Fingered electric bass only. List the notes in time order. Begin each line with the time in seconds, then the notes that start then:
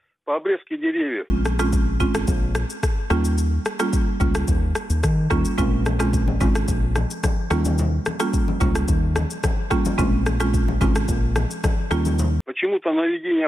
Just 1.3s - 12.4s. Already playing: A#1
2.00 G#1
2.28 A#1
3.10 D#2
4.20 C#2
4.48 D#2
4.90 D#2
5.03 D#3
5.31 D#2
5.58 A#1
6.41 G#1
6.68 A#1
7.51 D#2
8.61 C#2
8.88 D#2
9.98 A#1
10.81 G#1
11.09 A#1
11.91 D#2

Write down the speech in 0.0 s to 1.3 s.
По обрезке деревьев.